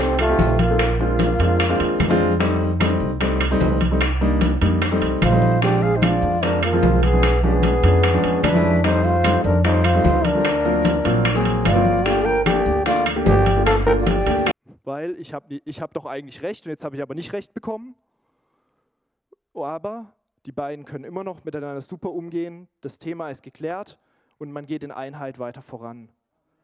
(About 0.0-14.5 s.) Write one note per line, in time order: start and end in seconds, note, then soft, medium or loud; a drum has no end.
0.00 0.35 C2 medium
0.00 0.20 A3 medium
0.00 0.20 C4 medium
0.00 0.20 D#4 medium
0.00 0.20 G4 medium
0.00 0.19 A4 medium
0.19 0.63 A3 medium
0.19 0.60 F4 medium
0.19 high bongo soft
0.19 high conga soft
0.19 high timbale medium
0.19 claves medium
0.29 0.57 A3 medium
0.29 0.57 C4 medium
0.29 0.57 D#4 medium
0.29 0.57 G4 medium
0.39 1.33 A#1 medium
0.39 high bongo soft
0.39 low bongo medium
0.39 high conga medium
0.39 low timbale medium
0.59 1.01 A#3 medium
0.59 0.99 F4 medium
0.59 high conga medium
0.59 high timbale medium
0.69 0.79 A3 medium
0.69 0.79 C4 medium
0.69 0.79 D#4 medium
0.69 0.80 A4 medium
0.79 high bongo medium
0.79 high conga soft
0.79 high timbale medium
0.79 claves medium
0.99 1.28 G#3 medium
0.99 2.17 A#3 medium
0.99 1.28 C4 medium
0.99 1.28 D4 medium
0.99 2.16 F4 medium
0.99 1.28 F4 medium
0.99 high bongo soft
0.99 high conga soft
1.19 high bongo medium
1.19 high conga medium
1.19 high timbale medium
1.19 low timbale medium
1.39 1.77 F2 medium
1.39 1.61 G#3 medium
1.39 1.61 C4 medium
1.39 1.61 D4 medium
1.39 1.61 F4 medium
1.39 high bongo soft
1.39 high conga soft
1.39 high timbale medium
1.60 high bongo medium
1.60 high conga soft
1.60 high timbale medium
1.60 claves medium
1.69 1.98 G#3 medium
1.69 1.98 C4 medium
1.69 1.98 D4 medium
1.69 1.98 F4 medium
1.79 1.98 D#2 medium
1.79 high bongo soft
1.79 high conga soft
1.79 high timbale medium
1.99 2.94 F2 medium
1.99 high bongo soft
1.99 low bongo medium
1.99 high conga medium
1.99 high timbale medium
1.99 low timbale medium
1.99 claves medium
2.10 2.31 G#3 loud
2.10 2.31 C4 medium
2.10 2.31 D4 medium
2.10 2.31 F4 loud
2.21 high conga medium
2.40 2.68 G3 medium
2.40 2.68 A3 medium
2.40 2.68 C4 medium
2.40 2.69 D#4 medium
2.40 high bongo medium
2.40 high conga soft
2.40 high timbale medium
2.61 high bongo soft
2.61 high conga soft
2.80 3.08 G3 medium
2.80 3.09 A3 medium
2.80 3.09 C4 medium
2.80 3.09 D#4 medium
2.80 high bongo medium
2.80 high conga medium
2.80 high timbale medium
2.80 low timbale medium
2.80 claves medium
3.00 3.57 C2 medium
3.00 high bongo soft
3.00 high conga soft
3.20 3.42 G3 medium
3.20 3.42 A3 medium
3.20 3.42 C4 medium
3.20 3.42 D#4 medium
3.20 high bongo medium
3.20 high conga soft
3.20 high timbale medium
3.40 high bongo soft
3.40 high conga soft
3.40 high timbale medium
3.40 claves medium
3.51 3.79 G3 medium
3.51 3.79 A3 medium
3.51 3.79 C4 medium
3.51 3.80 D#4 loud
3.60 4.55 C2 medium
3.60 high bongo soft
3.60 low bongo medium
3.60 high conga medium
3.60 low timbale medium
3.81 high conga medium
3.81 high timbale medium
3.91 4.01 G3 medium
3.91 4.01 A3 medium
3.91 4.02 C4 medium
3.91 4.02 D#4 medium
4.01 high bongo medium
4.01 high conga soft
4.01 high timbale medium
4.01 claves medium
4.21 4.49 G3 medium
4.21 4.49 A#3 medium
4.21 4.50 D4 medium
4.21 4.50 D#4 medium
4.21 high bongo soft
4.21 high conga soft
4.41 high bongo medium
4.41 high conga medium
4.41 high timbale medium
4.41 low timbale medium
4.61 4.99 F2 medium
4.61 4.82 G3 medium
4.61 4.82 A#3 medium
4.61 4.82 D4 medium
4.61 4.82 D#4 medium
4.61 high bongo soft
4.61 high conga soft
4.61 high timbale medium
4.81 high bongo medium
4.81 high conga soft
4.81 high timbale medium
4.81 claves medium
4.91 5.20 G3 medium
4.91 5.20 A3 medium
4.91 5.20 C4 medium
4.91 5.20 D#4 medium
5.02 5.20 C2 medium
5.02 high bongo soft
5.02 high conga soft
5.02 high timbale medium
5.22 6.16 A#1 medium
5.22 5.61 F4 medium
5.22 5.60 C5 medium
5.22 high bongo soft
5.22 low bongo medium
5.22 high conga medium
5.22 high timbale medium
5.22 low timbale medium
5.22 claves medium
5.32 5.53 G3 medium
5.32 5.53 A3 medium
5.32 5.53 C4 medium
5.32 5.54 D#4 medium
5.42 high conga medium
5.62 5.90 F3 medium
5.62 5.91 G#3 medium
5.62 5.91 C4 medium
5.62 5.91 D4 medium
5.62 5.85 G4 medium
5.62 5.84 D5 medium
5.62 high bongo medium
5.62 high conga soft
5.62 high timbale medium
5.82 5.99 G#4 medium
5.82 5.97 F5 medium
5.82 high bongo soft
5.82 high conga soft
5.96 6.06 D#4 medium
5.96 6.04 C5 medium
6.02 6.31 F3 medium
6.02 6.31 G#3 medium
6.02 6.31 C4 medium
6.02 6.31 D4 medium
6.02 6.46 F4 medium
6.02 6.44 D5 medium
6.02 high bongo medium
6.02 high conga medium
6.02 high timbale medium
6.02 low timbale medium
6.02 claves medium
6.22 6.79 F2 medium
6.22 high bongo soft
6.22 high conga soft
6.42 6.64 F3 medium
6.42 6.64 G#3 medium
6.42 6.64 C4 medium
6.42 6.63 D4 medium
6.42 6.64 F4 medium
6.42 6.63 A#4 medium
6.42 high bongo medium
6.42 high conga soft
6.42 high timbale medium
6.63 7.06 A#3 medium
6.63 7.05 F4 medium
6.63 high bongo soft
6.63 high conga soft
6.63 high timbale medium
6.63 claves medium
6.73 7.01 F3 medium
6.73 7.01 G#3 medium
6.73 7.01 C4 medium
6.73 7.01 F4 medium
6.82 7.77 B1 medium
6.82 high bongo soft
6.82 low bongo medium
6.82 high conga medium
6.82 low timbale medium
7.03 7.44 B3 medium
7.03 7.42 G#4 medium
7.03 high conga medium
7.03 high timbale medium
7.13 7.23 F3 medium
7.13 7.23 G#3 medium
7.13 7.23 C4 medium
7.13 7.24 D4 medium
7.23 high bongo medium
7.23 high conga soft
7.23 high timbale medium
7.23 claves medium
7.43 7.71 F3 medium
7.43 7.71 G#3 medium
7.43 8.40 B3 medium
7.43 7.72 C#4 medium
7.43 7.72 D4 medium
7.43 8.40 G#4 medium
7.43 high bongo soft
7.43 high conga soft
7.63 high bongo soft
7.63 high conga medium
7.63 high timbale medium
7.63 low timbale medium
7.83 8.21 F2 medium
7.83 8.05 F3 medium
7.83 8.05 G#3 medium
7.83 8.05 C#4 medium
7.83 8.05 D4 medium
7.83 high bongo soft
7.83 high conga soft
7.83 high timbale medium
8.03 high bongo medium
8.03 high conga soft
8.03 high timbale medium
8.03 claves medium
8.13 8.42 F3 medium
8.13 8.42 G#3 medium
8.13 8.42 C#4 medium
8.13 8.42 D4 medium
8.23 8.42 E2 medium
8.23 high bongo soft
8.23 high conga soft
8.23 high timbale medium
8.43 9.38 F2 medium
8.43 8.81 D4 medium
8.43 8.81 B4 medium
8.43 high bongo soft
8.43 low bongo medium
8.43 high conga medium
8.43 high timbale medium
8.43 low timbale medium
8.43 claves medium
8.54 8.75 F3 medium
8.54 8.75 G#3 medium
8.54 8.75 C#4 medium
8.54 8.76 E4 medium
8.63 high conga medium
8.84 9.12 G3 medium
8.84 9.13 A3 medium
8.84 9.13 C4 medium
8.84 9.13 D#4 medium
8.84 9.07 D#4 medium
8.84 9.04 C5 medium
8.84 high bongo medium
8.84 high conga soft
8.84 high timbale medium
9.04 9.44 F4 loud
9.04 9.44 C5 medium
9.04 high bongo soft
9.04 high conga soft
9.24 9.52 G3 medium
9.24 9.53 A3 medium
9.24 9.53 C4 medium
9.24 9.53 D#4 medium
9.24 high bongo medium
9.24 high conga medium
9.24 high timbale medium
9.24 low timbale medium
9.24 claves medium
9.44 10.00 F2 medium
9.44 9.63 D4 medium
9.44 9.63 A#4 medium
9.44 high bongo soft
9.44 high conga soft
9.64 9.85 G3 medium
9.64 9.86 A3 medium
9.64 9.86 C4 medium
9.64 9.86 D#4 medium
9.64 9.86 F4 medium
9.64 9.84 C5 medium
9.64 high bongo medium
9.64 high conga soft
9.64 high timbale medium
9.84 10.27 F4 loud
9.84 10.26 C5 medium
9.84 high bongo soft
9.84 high conga soft
9.84 high timbale medium
9.84 claves medium
9.94 10.23 G3 medium
9.94 10.23 A3 medium
9.94 10.23 C4 medium
9.94 10.23 D#4 medium
10.04 10.99 D2 medium
10.04 high bongo soft
10.04 low bongo medium
10.04 high conga medium
10.04 low timbale medium
10.25 11.39 D4 medium
10.25 11.39 A#4 medium
10.25 high conga medium
10.25 high timbale medium
10.34 10.45 G3 medium
10.34 10.45 A3 medium
10.34 10.45 C4 medium
10.34 10.45 F4 medium
10.45 high bongo medium
10.45 high conga soft
10.45 high timbale medium
10.45 claves medium
10.64 10.93 F#3 medium
10.64 10.93 A#3 medium
10.64 10.93 C4 medium
10.64 10.93 F4 medium
10.64 high bongo soft
10.64 high conga soft
10.85 high bongo medium
10.85 high conga medium
10.85 high timbale medium
10.85 low timbale medium
11.04 11.61 A#1 medium
11.04 11.26 F#3 medium
11.04 11.26 A#3 medium
11.04 11.26 C4 medium
11.04 11.26 F4 medium
11.04 high bongo soft
11.04 high conga soft
11.04 high timbale medium
11.25 high bongo medium
11.25 high conga soft
11.25 high timbale medium
11.25 claves medium
11.34 11.63 F#3 medium
11.34 11.63 A#3 medium
11.34 11.63 C4 medium
11.34 11.64 G#4 medium
11.45 high bongo soft
11.45 high conga soft
11.45 high timbale medium
11.65 12.60 G1 medium
11.65 12.07 F4 medium
11.65 12.05 D5 medium
11.65 high bongo soft
11.65 low bongo medium
11.65 high conga medium
11.65 high timbale medium
11.65 low timbale medium
11.65 claves medium
11.75 11.96 F#3 medium
11.75 11.97 A#3 medium
11.75 11.97 C4 medium
11.75 11.97 F4 medium
11.85 high conga medium
12.05 12.34 A3 medium
12.05 12.34 A#3 medium
12.05 12.34 D4 medium
12.05 12.34 F4 medium
12.05 12.28 G4 loud
12.05 12.27 D5 medium
12.05 high bongo medium
12.05 high conga soft
12.05 high timbale medium
12.25 12.46 A#4 medium
12.25 12.45 G5 medium
12.25 high bongo soft
12.25 high conga soft
12.45 12.74 A3 medium
12.45 12.74 A#3 medium
12.45 12.74 D4 medium
12.45 12.83 G4 loud
12.45 12.75 G4 medium
12.45 12.83 D5 medium
12.45 high bongo medium
12.45 high conga medium
12.45 high timbale medium
12.45 low timbale medium
12.45 claves medium
12.66 13.22 D2 medium
12.66 high bongo soft
12.66 high conga soft
12.85 13.07 A3 medium
12.85 13.07 A#3 medium
12.85 13.07 D4 medium
12.85 13.05 F4 medium
12.85 13.08 F4 medium
12.85 13.04 D5 medium
12.85 high bongo medium
12.85 high conga soft
12.85 high timbale medium
13.06 high bongo soft
13.06 high conga soft
13.06 high timbale medium
13.06 claves medium
13.15 13.44 A3 medium
13.15 13.44 A#3 medium
13.15 13.44 D4 medium
13.15 13.44 G4 medium
13.25 14.21 G1 medium
13.25 13.64 G4 loud
13.25 13.63 D5 medium
13.25 high bongo soft
13.25 low bongo medium
13.25 high conga medium
13.25 low timbale medium
13.46 high conga medium
13.46 high timbale medium
13.56 13.77 A3 medium
13.56 13.78 A#3 medium
13.56 13.78 D4 medium
13.56 13.78 F4 medium
13.65 13.76 A4 loud
13.65 13.71 F5 medium
13.65 high bongo medium
13.65 high conga soft
13.65 high timbale medium
13.65 claves medium
13.86 14.14 A3 medium
13.86 14.14 A#3 medium
13.86 14.15 D4 medium
13.86 14.15 F4 medium
13.86 13.92 A#4 loud
13.86 13.92 G5 medium
13.86 high bongo soft
13.86 high conga soft
14.00 14.09 F4 medium
14.00 14.06 D5 medium
14.06 14.49 G4 medium
14.06 14.46 D5 medium
14.06 high bongo medium
14.06 high conga medium
14.06 high timbale medium
14.06 low timbale medium
14.26 14.51 D2 medium
14.26 14.47 A3 medium
14.26 14.48 A#3 medium
14.26 14.48 D4 medium
14.26 14.48 G4 medium
14.26 high bongo soft
14.26 high conga soft
14.26 high timbale medium
14.46 14.51 F4 medium
14.46 14.51 D5 medium
14.46 high bongo medium
14.46 high conga soft
14.46 high timbale medium
14.46 claves medium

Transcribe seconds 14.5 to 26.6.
weil ich habe ich hab doch eigentlich recht und jetzt habe ich aber nicht recht bekommen. Aber die beiden können immer noch miteinander super umgehen, das Thema ist geklärt und man geht in Einheit weiter voran.